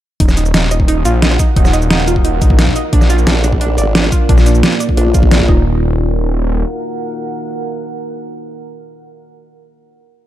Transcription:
0.20 detuned saw bass D#1, ambient pad D#4 A#4 F5 F#5, synth arpeggio sound D#4, kick, closed hi-hat
0.29 cross-stick, snare, cabasa
0.37 synth arpeggio sound D#4, closed hi-hat, cabasa
0.46 cabasa
0.54 detuned saw bass D#1, synth arpeggio sound D#4, snare, closed hi-hat
0.71 synth arpeggio sound D#5, cross-stick, closed hi-hat, cabasa
0.80 kick
0.88 synth arpeggio sound D#4, closed hi-hat
1.05 detuned saw bass A#1, synth arpeggio sound F4, closed hi-hat, cabasa
1.22 synth arpeggio sound D#4, snare, closed hi-hat
1.31 cross-stick
1.39 synth arpeggio sound D#4, kick, closed hi-hat, cabasa
1.56 detuned saw bass D#1, synth arpeggio sound D#4, kick, closed hi-hat
1.65 cross-stick, snare, cabasa
1.73 synth arpeggio sound D#5, closed hi-hat, cabasa
1.82 cabasa
1.90 detuned saw bass D#1, synth arpeggio sound D#4, snare, closed hi-hat
2.08 synth arpeggio sound F4, closed hi-hat, cabasa
2.16 kick
2.25 synth arpeggio sound D#4, closed hi-hat
2.42 detuned saw bass A#1, synth arpeggio sound D#4, kick, closed hi-hat, cabasa
2.50 kick
2.59 synth arpeggio sound D#4, snare, closed hi-hat
2.67 kick
2.76 synth arpeggio sound D#5, closed hi-hat, cabasa
2.93 detuned saw bass A#1, ambient pad A#3 F4 D5, synth arpeggio sound D4, kick, closed hi-hat
3.01 cross-stick, snare, cabasa
3.10 synth arpeggio sound F4, closed hi-hat, cabasa
3.18 cabasa
3.27 wobble bass A#1, synth arpeggio sound D4, snare, closed hi-hat
3.44 synth arpeggio sound D4, cross-stick, closed hi-hat, cabasa
3.52 kick
3.61 synth arpeggio sound D4, closed hi-hat
3.78 wobble bass G#1, synth arpeggio sound D5, closed hi-hat, cabasa
3.95 synth arpeggio sound D4, snare, closed hi-hat
4.04 cross-stick
4.12 synth arpeggio sound F4, kick, closed hi-hat, cabasa
4.29 detuned saw bass A#1, synth arpeggio sound D4, kick, closed hi-hat
4.38 cross-stick, snare, cabasa
4.46 synth arpeggio sound D4, closed hi-hat, cabasa
4.55 cabasa
4.63 synth arpeggio sound D4, snare, closed hi-hat
4.80 synth arpeggio sound D5, closed hi-hat, cabasa
4.89 kick
4.97 wobble bass A#1, synth arpeggio sound D4, closed hi-hat
5.14 synth arpeggio sound F4, kick, closed hi-hat, cabasa
5.23 kick
5.31 synth arpeggio sound D4, snare, closed hi-hat
5.40 kick
5.48 detuned saw bass D#1, synth arpeggio sound D#4, ambient pad D#4 A#4 F5 F#5, kick

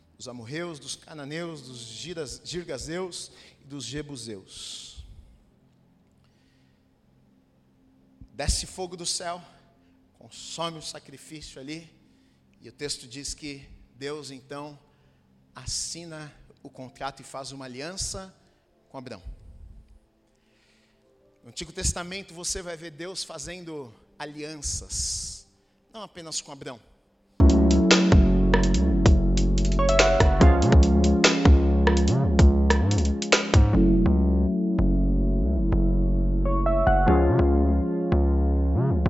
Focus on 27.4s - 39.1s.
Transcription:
Already playing: synth keys F#3 A3 C#4 E4
27.40 808-style bass C#2
27.50 closed hi-hat
27.71 closed hi-hat
27.91 finger snap, snare, closed hi-hat
28.12 808-style bass F#1, kick
28.54 cross-stick
28.64 closed hi-hat
28.74 808-style bass C#2, closed hi-hat
28.90 808-style bass F#1
29.06 808-style bass F#1, kick, closed hi-hat
29.37 closed hi-hat
29.58 closed hi-hat
29.65 closed hi-hat
29.72 closed hi-hat
29.79 synth keys C#5
29.89 synth keys E5, closed hi-hat
29.99 synth keys F#5, finger snap, snare
30.20 808-style bass F#1, kick, cross-stick, closed hi-hat
30.40 808-style bass C#2, synth keys F3 G#3 C#4 F4, kick, closed hi-hat
30.62 808-style bass C#3, closed hi-hat
30.72 808-style bass C#2, kick
30.83 closed hi-hat
30.93 808-style bass D2
31.04 808-style bass C#2, closed hi-hat
31.24 finger snap, snare, closed hi-hat
31.45 808-style bass C#2, kick
31.87 cross-stick
31.97 closed hi-hat
32.08 808-style bass C#3, closed hi-hat
32.23 808-style bass C#2
32.39 808-style bass C#2, kick, closed hi-hat
32.70 cross-stick, closed hi-hat
32.81 808-style bass G#2
32.91 closed hi-hat
32.96 808-style bass C#2, closed hi-hat
33.05 closed hi-hat
33.22 closed hi-hat
33.32 finger snap, snare
33.54 808-style bass G#2, kick, closed hi-hat
33.73 808-style bass F#1, synth keys F#3 A3 C#4 E4
33.95 808-style bass E1
34.06 808-style bass C#2
34.79 808-style bass F#1
35.41 808-style bass C#2
35.57 808-style bass F#1
35.72 808-style bass F#1
36.45 synth keys C#5
36.66 synth keys E5
36.87 808-style bass F#1, synth keys F#5
37.06 808-style bass C#2, synth keys F3 G#3 C#4 F4
37.29 808-style bass C#3
37.39 808-style bass C#2
37.60 808-style bass D2
37.70 808-style bass C#2
38.12 808-style bass C#2
38.75 808-style bass C#3
38.90 808-style bass C#2
39.06 808-style bass C#2

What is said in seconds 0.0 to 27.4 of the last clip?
dos Amorreus, dos Cananeus, dos Girgazeus e dos Jebuseus. Desce fogo do céu, consome o sacrifício ali, e o texto diz que Deus então assina o contrato e faz uma aliança com Abraão. No Antigo Testamento você vai ver Deus fazendo alianças, não apenas com Abraão,